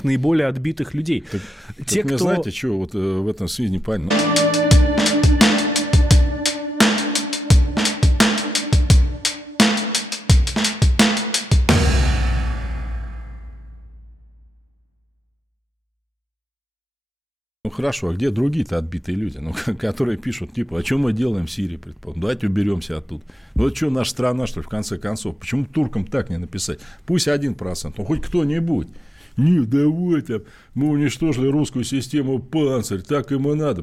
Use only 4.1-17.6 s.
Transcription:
4.10 6.07 E3 medium
4.10 6.07 A3 medium
4.10 8.91 D4 medium
4.10 6.07 A4 medium
4.10 6.08 D5 medium
4.19 closed hi-hat soft
4.36 closed hi-hat medium
4.54 closed hi-hat soft
4.71 kick loud
4.71 closed hi-hat medium
4.98 snare soft
5.06 closed hi-hat medium
5.23 kick medium
5.23 closed hi-hat soft
5.41 snare loud
5.41 closed hi-hat medium
5.58 closed hi-hat soft
5.76 closed hi-hat medium
5.93 kick medium
5.93 closed hi-hat soft
6.11 kick loud
6.11 closed hi-hat medium
6.46 closed hi-hat medium
6.80 snare loud
6.80 closed hi-hat medium
6.98 closed hi-hat soft
7.15 closed hi-hat medium
7.33 closed hi-hat soft
7.50 kick loud
7.50 closed hi-hat medium
7.77 snare soft
7.85 closed hi-hat medium
8.03 kick medium
8.03 closed hi-hat soft
8.20 snare loud
8.20 closed hi-hat medium
8.38 closed hi-hat soft
8.55 closed hi-hat medium
8.73 kick medium
8.73 closed hi-hat soft
8.90 kick loud
8.90 closed hi-hat medium
9.25 closed hi-hat medium
9.60 snare loud
9.60 closed hi-hat medium
9.77 closed hi-hat soft
9.95 closed hi-hat medium
10.12 closed hi-hat soft
10.30 kick loud
10.30 closed hi-hat medium
10.47 closed hi-hat soft
10.56 snare soft
10.64 closed hi-hat medium
10.82 kick medium
10.82 closed hi-hat soft
10.99 snare loud
10.99 closed hi-hat medium
11.17 closed hi-hat soft
11.34 closed hi-hat medium
11.51 kick medium
11.51 closed hi-hat soft
11.69 snare loud
11.69 floor tom loud
11.69 crash medium
11.69 impact medium

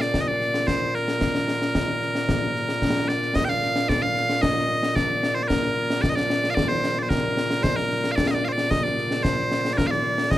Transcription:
0.00 10.38 A#2 medium
0.00 0.21 D5 loud
0.00 snare medium
0.14 concert bass drum medium
0.14 snare medium
0.21 0.28 D#5 medium
0.28 0.67 D5 loud
0.41 snare soft
0.54 snare medium
0.67 0.95 C5 medium
0.67 concert bass drum soft
0.67 snare medium
0.95 3.08 A#4 medium
0.95 snare soft
1.08 snare medium
1.21 concert bass drum medium
1.21 snare medium
1.35 snare medium
1.48 snare medium
1.62 snare medium
1.75 concert bass drum medium
1.75 snare medium
2.02 snare soft
2.15 snare medium
2.29 concert bass drum medium
2.29 snare medium
2.55 snare soft
2.69 snare medium
2.82 concert bass drum soft
2.82 snare medium
2.95 snare soft
3.08 3.35 D5 medium
3.08 snare medium
3.22 snare soft
3.35 3.45 D#5 loud
3.35 concert bass drum medium
3.35 snare loud
3.45 3.49 G5 loud
3.49 3.89 F5 loud
3.49 snare soft
3.62 snare soft
3.76 snare medium
3.89 4.02 D5 loud
3.89 concert bass drum medium
3.89 snare loud
4.02 4.42 F5 loud
4.16 snare soft
4.29 snare medium
4.42 4.95 D#5 loud
4.42 concert bass drum medium
4.42 snare loud
4.56 snare soft
4.83 snare medium
4.95 5.35 D5 loud
4.95 concert bass drum medium
4.95 snare medium
5.23 snare medium
5.35 5.43 C5 medium
5.43 5.48 D5 medium
5.48 6.02 A#4 medium
5.48 concert bass drum medium
5.48 snare loud
5.64 snare soft
5.90 snare medium
6.02 6.10 D5 medium
6.02 concert bass drum medium
6.02 snare loud
6.10 6.15 D#5 medium
6.15 6.50 D5 loud
6.15 snare medium
6.30 snare medium
6.44 snare medium
6.50 6.55 F5 loud
6.55 6.69 D5 loud
6.55 concert bass drum medium
6.55 snare medium
6.69 6.99 C5 loud
6.84 snare medium
6.99 7.09 C5 medium
6.99 7.03 D5 medium
7.09 7.63 A#4 medium
7.09 concert bass drum medium
7.09 snare loud
7.37 snare medium
7.51 snare medium
7.63 7.76 C5 loud
7.63 concert bass drum medium
7.63 snare loud
7.76 8.12 A#4 medium
7.76 snare soft
7.91 snare soft
8.04 snare medium
8.12 8.16 F5 medium
8.16 8.27 D5 medium
8.16 concert bass drum medium
8.16 snare loud
8.27 8.34 D#5 medium
8.27 8.31 F5 medium
8.34 8.45 D5 loud
8.45 8.49 F5 medium
8.45 snare soft
8.49 8.53 C5 medium
8.53 8.70 D5 loud
8.58 snare medium
8.70 8.83 D#5 loud
8.70 concert bass drum medium
8.70 snare loud
8.83 9.23 D5 medium
8.83 snare soft
8.98 snare soft
9.11 snare medium
9.23 9.73 C5 medium
9.23 concert bass drum medium
9.23 snare loud
9.52 snare medium
9.65 snare medium
9.73 9.77 D5 medium
9.77 9.87 A#4 medium
9.77 concert bass drum medium
9.77 snare loud
9.87 10.31 D5 medium
9.87 9.91 F5 medium
9.92 snare soft
10.18 snare medium
10.31 10.38 D#5 medium
10.31 concert bass drum medium
10.31 snare loud

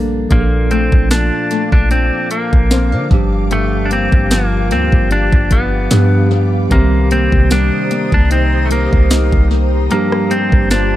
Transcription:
0.00 0.27 A#1 loud
0.00 0.31 G2 medium
0.00 0.28 F3 medium
0.00 1.10 F3 medium
0.00 0.31 G3 soft
0.00 0.31 A#3 soft
0.00 0.70 A#3 medium
0.00 0.32 D4 soft
0.00 1.90 D4 medium
0.00 0.32 A4 medium
0.30 0.90 A#1 loud
0.30 3.11 A#2 medium
0.30 3.06 F3 medium
0.30 3.07 A#3 medium
0.30 0.73 A#3 medium
0.30 3.08 D4 medium
0.30 6.67 F5 medium
0.30 3.08 A5 medium
0.30 6.67 D6 medium
0.30 kick loud
0.30 closed hi-hat medium
0.34 0.39 G#4 medium
0.40 3.12 A4 medium
0.70 1.49 A3 medium
0.70 1.08 C4 loud
0.70 closed hi-hat medium
0.92 1.31 A#1 loud
0.92 kick loud
1.10 3.54 F3 medium
1.10 1.69 D4 loud
1.10 snare loud
1.10 closed hi-hat medium
1.50 2.31 A3 medium
1.50 closed hi-hat medium
1.72 2.11 A#1 loud
1.72 1.91 D4 loud
1.72 kick loud
1.91 2.28 C4 loud
1.91 2.70 D4 medium
1.91 closed hi-hat medium
2.31 3.07 A#3 medium
2.31 closed hi-hat medium
2.53 2.94 A#1 loud
2.53 kick medium
2.71 2.92 C4 medium
2.71 snare loud
2.71 closed hi-hat medium
2.92 3.10 D3 medium
2.92 3.19 D4 medium
3.10 4.08 G1 loud
3.10 3.50 G2 medium
3.10 5.86 F3 medium
3.10 5.87 G3 medium
3.10 5.88 D4 medium
3.10 6.67 G4 medium
3.10 kick loud
3.14 5.88 G4 medium
3.51 5.90 G2 medium
3.51 3.86 A3 medium
3.51 closed hi-hat medium
3.85 3.91 D4 medium
3.91 4.70 A#3 medium
3.91 4.33 C4 medium
3.91 closed hi-hat medium
4.12 4.73 G1 loud
4.12 kick loud
4.31 6.00 F3 medium
4.31 4.69 A#3 medium
4.31 snare loud
4.31 closed hi-hat medium
4.71 4.92 D2 loud
4.71 5.51 A#3 medium
4.71 5.12 C4 loud
4.71 closed hi-hat medium
4.92 5.31 G1 loud
4.92 kick loud
5.11 5.99 D4 medium
5.11 5.53 D4 loud
5.11 closed hi-hat medium
5.33 5.89 G1 loud
5.33 kick loud
5.51 6.28 B3 loud
5.51 kick medium
5.51 closed hi-hat medium
5.91 6.68 G2 loud
5.91 6.80 G2 medium
5.91 6.71 F3 medium
5.91 6.69 G3 medium
5.91 6.71 B3 medium
5.91 6.72 D4 medium
5.91 6.72 G4 medium
5.91 snare loud
5.91 closed hi-hat medium
6.31 6.80 B3 medium
6.70 7.30 C2 loud
6.70 9.91 C3 medium
6.70 9.86 D#3 medium
6.70 9.87 G3 medium
6.70 9.87 A#3 medium
6.70 7.09 A#3 medium
6.70 9.88 C4 medium
6.70 10.96 G4 medium
6.70 9.87 C5 medium
6.70 10.96 A#5 medium
6.70 9.87 D#6 medium
6.70 kick loud
6.70 closed hi-hat medium
6.74 9.88 G4 medium
7.11 7.90 A#3 medium
7.11 7.51 C4 loud
7.11 closed hi-hat medium
7.32 7.71 C2 loud
7.32 kick loud
7.51 10.70 G3 medium
7.51 8.13 D4 loud
7.51 snare loud
7.51 closed hi-hat medium
7.91 8.71 A#3 medium
7.91 closed hi-hat medium
8.12 8.89 C2 loud
8.12 8.30 D4 loud
8.12 kick loud
8.31 8.66 C4 loud
8.31 9.10 D#4 medium
8.31 closed hi-hat medium
8.66 8.71 A3 medium
8.71 9.50 A#3 medium
8.71 9.47 A#3 medium
8.71 closed hi-hat medium
8.93 9.31 C2 loud
8.93 kick loud
9.11 9.99 D#4 medium
9.11 snare loud
9.11 closed hi-hat medium
9.32 9.89 C2 medium
9.32 kick loud
9.51 10.30 A#3 medium
9.90 10.96 G2 medium
9.90 10.96 F3 medium
9.90 10.96 G3 medium
9.90 10.32 A#3 medium
9.90 10.96 A#3 medium
9.90 10.96 D4 medium
9.90 10.96 F5 medium
9.90 10.96 D6 medium
9.90 closed hi-hat medium
9.94 10.96 G4 medium
10.12 cross-stick loud
10.31 10.96 A#3 medium
10.31 10.71 C4 loud
10.31 closed hi-hat medium
10.52 10.96 G1 loud
10.52 kick loud
10.71 10.96 F3 medium
10.71 10.96 D4 loud
10.71 snare loud
10.71 closed hi-hat medium

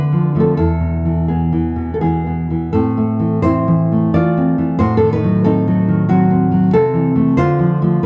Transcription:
0.00 0.56 D3 medium
0.00 0.35 D4 medium
0.00 0.38 B4 loud
0.12 0.34 F3 medium
0.35 0.55 F3 medium
0.35 0.56 A3 medium
0.40 0.57 C4 medium
0.40 0.56 A4 medium
0.57 2.67 E2 medium
0.57 1.25 E4 medium
0.57 1.26 A4 loud
0.80 1.75 B2 medium
1.05 1.51 E3 medium
1.28 1.89 B3 medium
1.28 1.90 G#4 medium
1.52 2.01 E3 medium
1.76 2.71 B2 medium
1.94 2.00 A4 medium
2.01 2.49 E3 medium
2.01 2.25 B3 medium
2.01 2.69 G#4 medium
2.26 2.73 B3 medium
2.50 2.73 E3 medium
2.73 4.14 A2 medium
2.73 3.40 C4 medium
2.73 3.40 A4 loud
2.97 3.43 A3 medium
3.19 3.67 E3 medium
3.42 4.36 C4 medium
3.42 4.09 E4 medium
3.42 4.09 C5 loud
3.68 4.13 E3 medium
3.92 4.80 A3 medium
4.14 4.57 E3 medium
4.14 4.76 F4 medium
4.14 4.76 D5 loud
4.37 4.80 C4 medium
4.58 4.79 E3 medium
4.79 6.70 A2 loud
4.79 4.94 F#4 loud
4.79 4.95 C5 loud
4.97 5.12 D4 medium
4.97 5.12 A4 loud
5.03 5.87 D#3 medium
5.13 5.44 D#4 medium
5.13 5.43 B4 loud
5.24 5.66 F#3 medium
5.44 6.08 C4 medium
5.44 6.06 D#4 medium
5.44 6.06 A4 loud
5.67 6.08 F#3 medium
5.88 6.73 D#3 medium
6.09 6.50 F#3 medium
6.09 6.29 C4 medium
6.09 6.70 F#4 loud
6.30 6.73 C4 medium
6.51 6.73 F#3 medium
6.73 7.36 C3 medium
6.73 7.34 C4 medium
6.73 7.35 A4 loud
6.94 7.14 E3 medium
7.15 7.35 E3 medium
7.15 7.35 A3 medium
7.37 8.02 D3 medium
7.37 8.00 F4 medium
7.37 8.01 C5 loud
7.59 7.81 F3 medium
7.82 8.02 F3 medium
7.82 8.01 A3 medium

